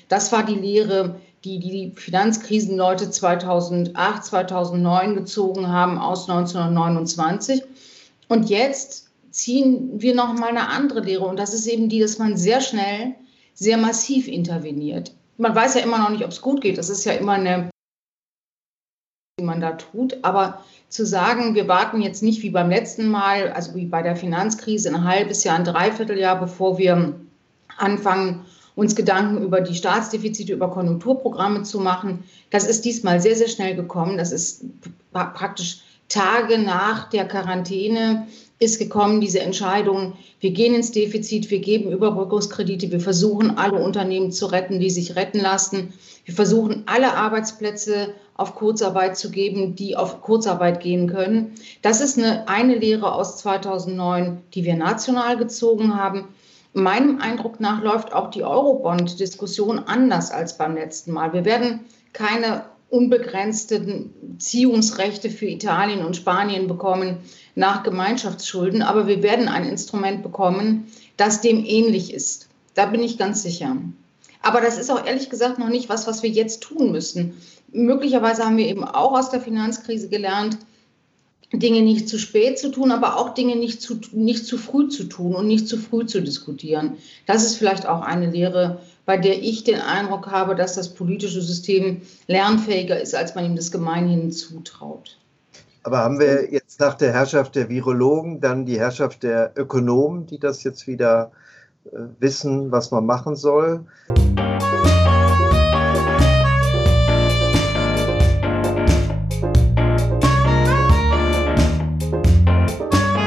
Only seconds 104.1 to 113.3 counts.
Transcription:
104.16 G2, kick, closed hi-hat
104.37 D#3 A#3 C#4 G4
104.60 A#4 C#5, muted clean electric guitar stroke, closed hi-hat
104.72 F4 G4 A#4 C#5
104.83 F2 D#5, muted clean electric guitar stroke, snare, closed hi-hat
105.05 D#3 A#3 C#4 G4 C#5
105.27 A#4 C#5, closed hi-hat
105.39 F4 G4 A#4 C#5
105.51 D#2 D#5, muted clean electric guitar stroke, kick, closed hi-hat
105.72 D#3 A#3 C#4 G4 C#5
105.94 F4 G4 A#4 C#5, closed hi-hat
105.98 C#5
106.07 D#3 A#3 C#4 G4
106.18 C2 D#5, kick, snare, closed hi-hat
106.41 C#5, muted clean electric guitar stroke
106.61 A#4 C#5, closed hi-hat
106.67 D5
106.74 F4 G4 A#4 C#5
106.85 A#1, kick, closed hi-hat
107.08 A#2 F3 G#3 D4
107.28 G#4 C5, muted clean electric guitar stroke, closed hi-hat
107.40 D4 F4 G#4 C5
107.53 G#1, muted clean electric guitar stroke, snare, closed hi-hat
107.75 A#2 F3 G#3 D4
107.95 G#4 A#4, closed hi-hat
108.08 D4 F4 G#4 C5
108.20 G1, muted clean electric guitar stroke, kick, snare, closed hi-hat
108.43 A#2 F3 G#3 D4
108.64 D4 F4 G#4 C5, closed hi-hat
108.76 A#2 F3 G#3 D4
108.88 G#1, kick, snare, closed hi-hat
109.10 muted clean electric guitar stroke
109.30 G#4 C5, closed hi-hat
109.42 D4 F4 G#4 C5
109.55 A#1, kick, closed hi-hat
109.77 A#2 F3 G#3 D4
109.98 G#4 D5, muted clean electric guitar stroke, closed hi-hat
110.10 D4 F4 G#4 C5
110.22 C2 C#5, muted clean electric guitar stroke, snare, closed hi-hat
110.44 A#2 F3 G#3 D4 A#4
110.65 G#4 C#5 D5, closed hi-hat
110.78 D4 F4 G#4 C5
110.89 D2 A#4, muted clean electric guitar stroke, kick, snare, closed hi-hat
111.12 A#2 F3 G#3 D4 D5
111.33 D4 F4 G#4 C5, closed hi-hat
111.46 A#2 F3 G#3 D4
111.57 D#2, kick, snare, closed hi-hat
111.80 muted clean electric guitar stroke
112.00 G#4 C5, closed hi-hat
112.12 D4 F4 G#4 C5
112.24 F2, kick, snare, closed hi-hat
112.47 F2 D#3 A3 C4
112.68 A4 C5, muted fingered electric bass stroke, muted clean electric guitar stroke, closed hi-hat
112.80 D#4 G4 A4 D5
112.92 G2 C#5, muted clean electric guitar stroke, snare, closed hi-hat
113.15 F2 D#3 A3 C4 G#4

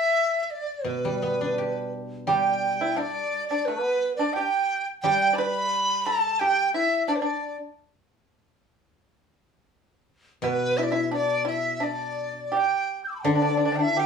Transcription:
Already playing: E5
0.43 E5
0.51 D5
0.84 B2 B4
1.05 G3
1.22 B3
1.41 D4
1.58 G4
2.27 G3 G4 G5
2.81 E4
2.96 D4 D5
3.48 D4 D5
3.65 B3 B4
4.16 D4 D5
4.33 G4 G5
5.02 G3 G4 G5
5.33 D5 B5
5.38 B4
6.06 A4 A5
6.39 G4 G5
6.74 E4 E5
7.07 D4 D5
7.16 B4
7.20 D4 D5
10.42 B2 B3 B4
10.77 E4 E5
10.83 D5
10.91 E4 E5
11.11 D4 D5
11.45 E4 E5
11.80 D4 D5
12.52 G4
12.57 G5
13.04 G6
13.08 D6 E6
13.15 A5 B5
13.21 D3 D4 E5 G5
13.28 D4 D5
13.35 D4
13.42 D4
13.50 D4
13.57 D4
13.65 D4
13.72 D4 G5
13.79 D4 E4 E5
13.97 G4 G5

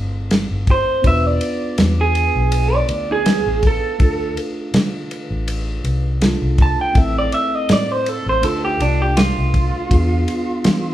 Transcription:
Already playing: G1 A3 C4 E4 A4 C5
0.31 snare, ride
0.51 G1
0.67 kick, ride
0.71 C5
1.02 E1 B3 D4 F4 B4, kick, ride
1.07 E5
1.27 D5
1.41 ride
1.78 E2, snare, ride
2.01 G#4
2.15 ride
2.35 B1
2.52 ride
2.75 D5
2.89 D2, ride
3.12 G#4
3.26 snare, ride
3.46 A1
3.63 kick, ride
3.67 A4
3.98 D2 A3 D4 F4 A4, kick, ride
4.37 ride
4.74 D3, snare, ride
5.11 ride
5.31 A1
5.48 ride
5.84 C2, ride
6.21 A3 D4 F4 A4, snare, ride
6.42 C2
6.58 kick, ride
6.62 A5
6.81 G5
6.93 A1 A3 C4 E4 A4, kick, ride
6.98 E5
7.18 D5
7.32 E5, ride
7.55 D#5
7.69 A2 D5, snare, ride
7.92 C5
8.06 A4, ride
8.26 A1 C5
8.41 D2 A3 D4 F4 A4, ride
8.65 G4
8.80 C2 D4, ride
9.02 G4
9.17 F4, snare, ride
9.38 C2
9.54 kick, ride
9.89 E2 B3 D4 F4 G#4, kick, ride
10.28 ride
10.64 E3, snare, ride

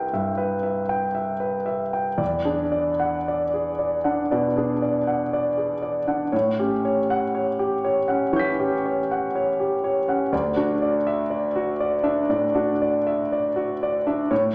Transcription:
Already playing: C2 B4 E5 G5
0.13 G2 E5
0.38 B4
0.63 E5
0.89 G5
1.15 E5
1.40 B4
1.66 E5
1.93 G5
2.18 E2 D5
2.45 D4 G#4
2.72 D5
2.99 F#5
3.28 D5
3.54 G#4
3.79 D5
4.04 D4 F#5
4.31 B2 D5
4.57 D4 G#4
4.82 D5
5.07 F#5
5.33 D5
5.58 G#4
5.82 D5
6.07 D4 F#5
6.32 A2 C#5
6.59 C#4 G4
6.85 C#5
7.10 F#5
7.35 C#5
7.59 G4
7.84 C#5
8.08 C#4 F#5
8.33 E3 C#5 C#6 G6
8.39 B6
8.60 C#4 G4
8.86 C#5
9.11 F#5
9.36 C#5
9.60 G4
9.84 C#5
10.08 C#4 F#5
10.32 D2 D5
10.56 D4 F#4
10.82 D5
11.07 E5
11.30 D5
11.56 F#4
11.80 D5
12.04 D4 E5
12.29 A2 D5
12.55 D4 F#4
12.82 D5
13.07 E5
13.32 D5
13.56 F#4
13.83 D5
14.07 D4 E5
14.31 A2 C#5

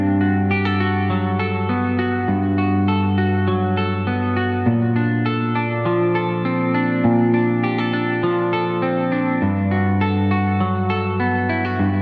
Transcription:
Already playing: G2 D4 A4
0.21 F#4
0.51 G4
0.65 A4
0.80 F#4
1.10 F#3
1.39 A4
1.69 B3
1.99 F#4
2.28 G2
2.58 F#4
2.88 A4
3.18 F#4
3.48 F#3
3.77 A4
4.07 B3
4.37 F#4
4.66 A#2
4.96 D4
5.26 A4
5.55 D4
5.85 F3
6.15 A4
6.45 C4
6.74 D4
7.04 A#2
7.34 D4
7.64 G4
7.78 A4
7.93 D4
8.23 F3
8.53 A4
8.82 C4
9.12 D4
9.42 G2
9.71 F#4
10.01 A4
10.31 F#4
10.60 F#3
10.90 A4
11.20 B3
11.49 E4
11.65 F#4
11.79 G2

